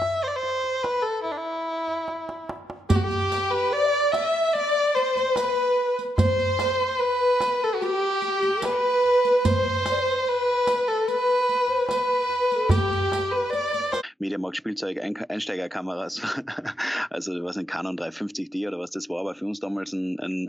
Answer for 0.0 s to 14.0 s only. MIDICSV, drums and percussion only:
0, 0, Header, 1, 3, 480
1, 0, Start_track
1, 0, Tempo, 818554
1, 1697, Time_signature, 4, 2, 24, 8
1, 8227, End_track
2, 0, Start_track
2, 0, Title_t, "Darbuka"
2, 10, Note_on_c, 9, 63, 58
2, 69, Note_off_c, 9, 63, 0
2, 254, Note_on_c, 9, 62, 23
2, 312, Note_off_c, 9, 62, 0
2, 375, Note_on_c, 9, 62, 24
2, 433, Note_off_c, 9, 62, 0
2, 494, Note_on_c, 9, 63, 61
2, 553, Note_off_c, 9, 63, 0
2, 735, Note_on_c, 9, 62, 23
2, 793, Note_off_c, 9, 62, 0
2, 1100, Note_on_c, 9, 62, 25
2, 1159, Note_off_c, 9, 62, 0
2, 1220, Note_on_c, 9, 63, 42
2, 1278, Note_off_c, 9, 63, 0
2, 1343, Note_on_c, 9, 62, 60
2, 1401, Note_off_c, 9, 62, 0
2, 1463, Note_on_c, 9, 63, 69
2, 1521, Note_off_c, 9, 63, 0
2, 1582, Note_on_c, 9, 62, 69
2, 1641, Note_off_c, 9, 62, 0
2, 1702, Note_on_c, 9, 64, 86
2, 1761, Note_off_c, 9, 64, 0
2, 1823, Note_on_c, 9, 62, 27
2, 1881, Note_off_c, 9, 62, 0
2, 2425, Note_on_c, 9, 63, 60
2, 2483, Note_off_c, 9, 63, 0
2, 3024, Note_on_c, 9, 62, 27
2, 3083, Note_off_c, 9, 62, 0
2, 3143, Note_on_c, 9, 63, 62
2, 3201, Note_off_c, 9, 63, 0
2, 3624, Note_on_c, 9, 64, 87
2, 3683, Note_off_c, 9, 64, 0
2, 3744, Note_on_c, 9, 62, 24
2, 3802, Note_off_c, 9, 62, 0
2, 3864, Note_on_c, 9, 63, 65
2, 3923, Note_off_c, 9, 63, 0
2, 4343, Note_on_c, 9, 63, 68
2, 4401, Note_off_c, 9, 63, 0
2, 4945, Note_on_c, 9, 62, 25
2, 5004, Note_off_c, 9, 62, 0
2, 5062, Note_on_c, 9, 63, 64
2, 5121, Note_off_c, 9, 63, 0
2, 5306, Note_on_c, 9, 62, 29
2, 5365, Note_off_c, 9, 62, 0
2, 5542, Note_on_c, 9, 64, 77
2, 5600, Note_off_c, 9, 64, 0
2, 5663, Note_on_c, 9, 62, 28
2, 5721, Note_off_c, 9, 62, 0
2, 5780, Note_on_c, 9, 63, 66
2, 5839, Note_off_c, 9, 63, 0
2, 6259, Note_on_c, 9, 63, 60
2, 6318, Note_off_c, 9, 63, 0
2, 6850, Note_on_c, 9, 62, 27
2, 6908, Note_off_c, 9, 62, 0
2, 6970, Note_on_c, 9, 63, 59
2, 7029, Note_off_c, 9, 63, 0
2, 7209, Note_on_c, 9, 62, 26
2, 7268, Note_off_c, 9, 62, 0
2, 7444, Note_on_c, 9, 64, 88
2, 7503, Note_off_c, 9, 64, 0
2, 7572, Note_on_c, 9, 62, 26
2, 7630, Note_off_c, 9, 62, 0
2, 7693, Note_on_c, 9, 63, 61
2, 7752, Note_off_c, 9, 63, 0
2, 7933, Note_on_c, 9, 62, 26
2, 7991, Note_off_c, 9, 62, 0
2, 8051, Note_on_c, 9, 62, 25
2, 8110, Note_off_c, 9, 62, 0
2, 8170, Note_on_c, 9, 63, 62
2, 8227, Note_off_c, 9, 63, 0
2, 8227, End_track
3, 0, Start_track
3, 0, Title_t, "Riq"
3, 1700, Note_on_c, 9, 54, 58
3, 1759, Note_off_c, 9, 54, 0
3, 1823, Note_on_c, 9, 54, 17
3, 1882, Note_off_c, 9, 54, 0
3, 1946, Note_on_c, 9, 54, 47
3, 2005, Note_off_c, 9, 54, 0
3, 2429, Note_on_c, 9, 54, 44
3, 2487, Note_off_c, 9, 54, 0
3, 2669, Note_on_c, 9, 54, 17
3, 2727, Note_off_c, 9, 54, 0
3, 2911, Note_on_c, 9, 54, 17
3, 2969, Note_off_c, 9, 54, 0
3, 3032, Note_on_c, 9, 54, 18
3, 3090, Note_off_c, 9, 54, 0
3, 3149, Note_on_c, 9, 54, 53
3, 3208, Note_off_c, 9, 54, 0
3, 3511, Note_on_c, 9, 54, 17
3, 3569, Note_off_c, 9, 54, 0
3, 3629, Note_on_c, 9, 54, 51
3, 3688, Note_off_c, 9, 54, 0
3, 3749, Note_on_c, 9, 54, 16
3, 3808, Note_off_c, 9, 54, 0
3, 3867, Note_on_c, 9, 54, 56
3, 3926, Note_off_c, 9, 54, 0
3, 4348, Note_on_c, 9, 54, 47
3, 4407, Note_off_c, 9, 54, 0
3, 4586, Note_on_c, 9, 54, 17
3, 4644, Note_off_c, 9, 54, 0
3, 4820, Note_on_c, 9, 54, 18
3, 4878, Note_off_c, 9, 54, 0
3, 4940, Note_on_c, 9, 54, 21
3, 4999, Note_off_c, 9, 54, 0
3, 5056, Note_on_c, 9, 54, 52
3, 5114, Note_off_c, 9, 54, 0
3, 5423, Note_on_c, 9, 54, 20
3, 5482, Note_off_c, 9, 54, 0
3, 5542, Note_on_c, 9, 54, 58
3, 5600, Note_off_c, 9, 54, 0
3, 5781, Note_on_c, 9, 54, 49
3, 5839, Note_off_c, 9, 54, 0
3, 6259, Note_on_c, 9, 54, 46
3, 6318, Note_off_c, 9, 54, 0
3, 6499, Note_on_c, 9, 54, 17
3, 6558, Note_off_c, 9, 54, 0
3, 6738, Note_on_c, 9, 54, 18
3, 6797, Note_off_c, 9, 54, 0
3, 6982, Note_on_c, 9, 54, 47
3, 7041, Note_off_c, 9, 54, 0
3, 7340, Note_on_c, 9, 54, 18
3, 7399, Note_off_c, 9, 54, 0
3, 7455, Note_on_c, 9, 54, 51
3, 7514, Note_off_c, 9, 54, 0
3, 7580, Note_on_c, 9, 54, 17
3, 7639, Note_off_c, 9, 54, 0
3, 7700, Note_on_c, 9, 54, 48
3, 7758, Note_off_c, 9, 54, 0
3, 7934, Note_on_c, 9, 54, 18
3, 7993, Note_off_c, 9, 54, 0
3, 8058, Note_on_c, 9, 54, 19
3, 8116, Note_off_c, 9, 54, 0
3, 8173, Note_on_c, 9, 54, 37
3, 8227, Note_off_c, 9, 54, 0
3, 8227, End_track
0, 0, End_of_file